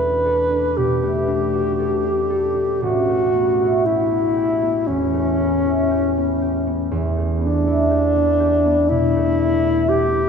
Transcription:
Already playing: harp E2 A3 B3 E4 F#4 G4 A4, alto saxophone B4
0.00 harp D4
0.26 harp A4
0.52 harp D4
0.77 harp B2, alto saxophone G4
1.03 harp A3
1.28 harp D4
1.53 harp F#4
1.79 harp A4
2.04 harp D4
2.30 harp A4
2.56 harp D4
2.82 harp A1, alto saxophone F#4
3.09 harp A3
3.34 harp B3
3.61 harp E4
3.85 alto saxophone E4, harp G4
4.11 harp B3
4.36 harp G4
4.62 harp B3
4.87 harp E2, alto saxophone C#4
5.13 harp A3
5.39 harp B3
5.65 harp E4
5.91 harp G4
6.17 harp B3
6.42 harp G4
6.67 harp B3
6.91 harp E2
7.17 harp A3
7.41 harp B3, alto saxophone D4
7.67 harp E4
7.91 harp G4
8.16 harp B3
8.40 harp G4
8.65 harp B3
8.89 harp B2, alto saxophone E4
9.16 harp A3
9.41 harp B3
9.66 harp E4
9.89 alto saxophone G4, harp G4
10.16 harp B3

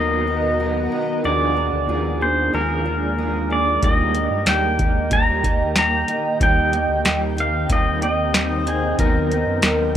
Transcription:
Already playing: analog synth bass D#2, clean electric guitar D#3 F#3 B3 D#4 A#4, ambient pad D#3 B3 F#4 A#4, twelve-string acoustic guitar D#3 D#4, pedal steel guitar D#5
0.26 clean electric guitar B3 D#4 A#4
0.58 clean electric guitar F#3 B3 D#4
0.62 clean electric guitar A#4
0.91 clean electric guitar D#4 A#4
0.95 clean electric guitar B3
1.23 analog synth bass D#2, clean electric guitar D#3 F3 A#3 D4 G#4, ambient pad G#3 A#3 D4 F4, pedal steel guitar D5
1.55 clean electric guitar A#3 D4 G#4
1.73 analog synth bass D2
1.87 analog synth bass D#2, clean electric guitar F3 A#3 D4 G#4
2.20 clean electric guitar D4 G#4, pedal steel guitar C5
2.24 clean electric guitar A#3
2.52 analog synth bass D#2, clean electric guitar D#3 F3 A#3 D4 G#4, pedal steel guitar A#4
2.84 clean electric guitar D4 G#4
2.88 clean electric guitar A#3
3.17 clean electric guitar F3 A#3 D4 G#4
3.50 clean electric guitar A#3 D4 G#4, pedal steel guitar D5
3.81 analog synth bass D#2, clean electric guitar D#3 G3 A#3 D#4 G4, ambient pad D#3 G5, pedal steel guitar D#5, kick, closed hi-hat
4.14 clean electric guitar D#4 G4, closed hi-hat
4.18 clean electric guitar A#3
4.31 analog synth bass G2
4.46 analog synth bass D#2, clean electric guitar G3 A#3 D#4, pedal steel guitar G5, snare, closed hi-hat
4.50 clean electric guitar G4
4.79 clean electric guitar A#3 D#4 G4, kick, closed hi-hat
5.11 clean electric guitar D#3 G3 A#3 D#4 G4, pedal steel guitar A#5, kick, closed hi-hat
5.43 clean electric guitar D#4 G4, kick, closed hi-hat
5.47 clean electric guitar A#3
5.75 clean electric guitar G3 A#3 D#4, pedal steel guitar A#5, snare, closed hi-hat
5.79 clean electric guitar G4
6.08 clean electric guitar A#3 D#4 G4, closed hi-hat
6.39 analog synth bass D#2, clean electric guitar D#3 G3 A#3 D#4 G4, ambient pad C4, pedal steel guitar G5, kick, closed hi-hat
6.72 clean electric guitar D#4 G4, closed hi-hat
6.76 clean electric guitar A#3
6.89 analog synth bass D2
7.04 analog synth bass D#2, clean electric guitar G3 A#3 D#4 G4, snare, closed hi-hat
7.36 clean electric guitar A#3 D#4 G4, closed hi-hat
7.40 pedal steel guitar F5
7.68 analog synth bass D#2, clean electric guitar D#3 G3 A#3 D#4 G4, kick, closed hi-hat
7.73 pedal steel guitar D#5
8.01 clean electric guitar D#4 G4, pedal steel guitar D#5, closed hi-hat
8.05 clean electric guitar A#3
8.33 clean electric guitar G3 A#3 D#4 G4, snare, closed hi-hat
8.67 clean electric guitar A#3 D#4, pedal steel guitar G#4, closed hi-hat
8.97 analog synth bass D#2, clean electric guitar D#3 F#3 B3 D#4 A#4, ambient pad B3 F#4 A#4, pedal steel guitar A#4, kick, closed hi-hat
9.29 clean electric guitar B3 D#4 A#4, closed hi-hat
9.47 analog synth bass F#2
9.62 analog synth bass D#2, clean electric guitar F#3 B3 D#4 A#4, snare, closed hi-hat

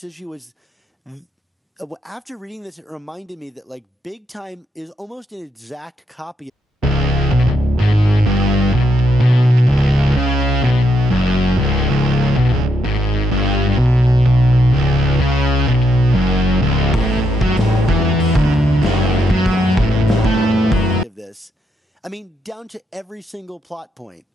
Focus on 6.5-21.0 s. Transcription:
6.83 picked electric bass C#1, distorted electric guitar C#2
7.31 picked electric bass B1, distorted electric guitar B2
7.47 picked electric bass C#1, distorted electric guitar C#2
7.77 picked electric bass G#1, distorted electric guitar G#2
8.26 picked electric bass G1, distorted electric guitar G2
8.73 picked electric bass B1, distorted electric guitar B2
9.19 picked electric bass B1, distorted electric guitar B2
9.68 picked electric bass C#1, distorted electric guitar C#2
10.16 picked electric bass C#2, distorted electric guitar C#3
10.63 picked electric bass B1, distorted electric guitar B2
11.11 picked electric bass F#1, distorted electric guitar F#2
11.57 picked electric bass C#1, distorted electric guitar C#2
11.89 picked electric bass C#1, distorted electric guitar C#2
12.37 picked electric bass B1, distorted electric guitar B2
12.52 picked electric bass C#1, distorted electric guitar C#2
12.84 picked electric bass G#1, distorted electric guitar G#2
13.31 picked electric bass G1, distorted electric guitar G2
13.77 picked electric bass B1, distorted electric guitar B2
14.26 picked electric bass B1, distorted electric guitar B2
14.73 picked electric bass C#1, distorted electric guitar C#2
15.19 picked electric bass C#2, distorted electric guitar C#3
15.67 picked electric bass B1, distorted electric guitar B2
16.13 picked electric bass F#1, distorted electric guitar F#2
16.61 picked electric bass C#1, distorted electric guitar C#2
16.94 picked electric bass A1, distorted electric guitar A2, synth drone A3 E4 B4, kick, open hi-hat
17.41 picked electric bass F#2, distorted electric guitar F#3, kick
17.56 picked electric bass A1, distorted electric guitar A2, snare, open hi-hat
17.89 picked electric bass E2, distorted electric guitar E3, kick
18.20 open hi-hat
18.35 picked electric bass D2, distorted electric guitar D3, kick
18.82 picked electric bass F#1, distorted electric guitar F#2, snare, open hi-hat
19.30 picked electric bass F#2, distorted electric guitar F#3, kick
19.46 kick, open hi-hat
19.77 picked electric bass A1, distorted electric guitar A2, kick
20.08 snare, open hi-hat
20.24 picked electric bass A2, distorted electric guitar A3, kick
20.72 picked electric bass F#2, distorted electric guitar F#3, kick, open hi-hat

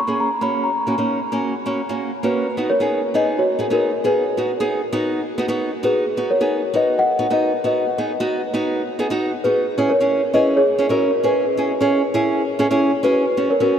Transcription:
Already playing: celesta C#6
0.07 nylon-string guitar A#3 C#4 G#4
0.20 celesta A#5
0.41 nylon-string guitar A#3 C#4 F#4, celesta B5
0.64 celesta A#5
0.87 nylon-string guitar A#3 C#4 F#4
0.98 nylon-string guitar A#3 C#4 D#4
1.32 nylon-string guitar A#3 C#4 F#4
1.66 nylon-string guitar A#3 C#4 F#4
1.89 nylon-string guitar A#3 C#4 F#4
2.23 nylon-string guitar A#3 C#4 F#4, celesta F#4 B4
2.57 nylon-string guitar B3 D#4 F#4
2.70 celesta A#4 C#5
2.80 nylon-string guitar B3 D#4 G#4
3.14 nylon-string guitar B3 D#4 G#4, celesta B4 D#5
3.38 celesta F#4 C#5
3.59 nylon-string guitar B3 D#4 G#4
3.70 nylon-string guitar B3 D#4 G#4, celesta F#4 A#4
4.04 nylon-string guitar B3 D#4 G#4, celesta G#4 B4
4.37 nylon-string guitar B3 D#4 F#4
4.60 nylon-string guitar B3 D#4 G#4
4.93 nylon-string guitar B3 D#4 F#4
5.38 nylon-string guitar B3 D#4 F#4
5.48 nylon-string guitar B3 D#4 F#4
5.83 nylon-string guitar B3 D#4 F#4, celesta G#4 B4
6.17 nylon-string guitar B3 D#4 F#4
6.30 celesta A#4 C#5
6.41 nylon-string guitar B3 D#4 G#4
6.74 nylon-string guitar B3 D#4 F#4, celesta B4 D#5
6.98 celesta D#5 F#5
7.19 nylon-string guitar B3 D#4 F#4
7.30 nylon-string guitar B3 D#4 F#4, celesta B4 D#5
7.64 nylon-string guitar B3 D#4 F#4, celesta B4 D#5
7.98 nylon-string guitar B3 D#4 G#4
8.20 nylon-string guitar B3 D#4 F#4
8.54 nylon-string guitar B3 D#4 F#4
8.99 nylon-string guitar B3 D#4 G#4
9.10 nylon-string guitar B3 D#4 F#4
9.44 nylon-string guitar B3 D#4 F#4, celesta G#4 B4
9.78 nylon-string guitar C#4 E4 G#4
9.89 celesta A#4 C#5
10.00 nylon-string guitar C#4 E4 G#4
10.34 nylon-string guitar C#4 E4 G#4, celesta B4 D#5
10.57 celesta G#4 C#5
10.78 nylon-string guitar C#4 E4 G#4
10.89 nylon-string guitar C#4 E4 A#4, celesta F#4 A#4
11.23 nylon-string guitar C#4 E4 G#4, celesta G#4 B4
11.57 nylon-string guitar C#4 E4 G#4
11.81 nylon-string guitar C#4 E4 G#4
12.14 nylon-string guitar C#4 E4 G#4
12.59 nylon-string guitar C#4 E4 G#4
12.71 nylon-string guitar C#4 E4 G#4
13.03 nylon-string guitar C#4 E4 G#4, celesta F#4 B4
13.37 nylon-string guitar B3 C#4 F#4
13.50 celesta A#4 C#5
13.60 nylon-string guitar B3 C#4 F#4, celesta F#4 A#4

